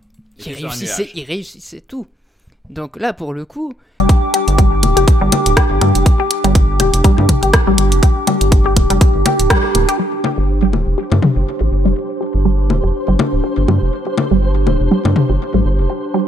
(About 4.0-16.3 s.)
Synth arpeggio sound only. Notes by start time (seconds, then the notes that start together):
4.34 G4
4.58 G3
4.97 G4
5.21 G3
5.57 G4
5.81 G3
6.20 G4
6.44 G3
6.80 G4
7.04 G3
7.43 G4
7.67 G3
8.03 G4
8.27 G3
8.66 G4
8.90 G3
9.26 G4
9.50 G3
9.89 G4
9.99 G3
10.38 G4
10.62 G3
10.98 G4
11.22 G3
11.61 G4
11.85 G3
12.21 G4
12.45 G3
12.84 G4
13.08 G3
13.44 G4
13.68 G3
14.07 G4
14.31 G3
14.67 G4
14.91 G3
15.30 G4
15.54 G3
15.90 G4
16.14 G3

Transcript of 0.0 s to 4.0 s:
qui réussissait, il réussissait tout. Donc là, pour le coup,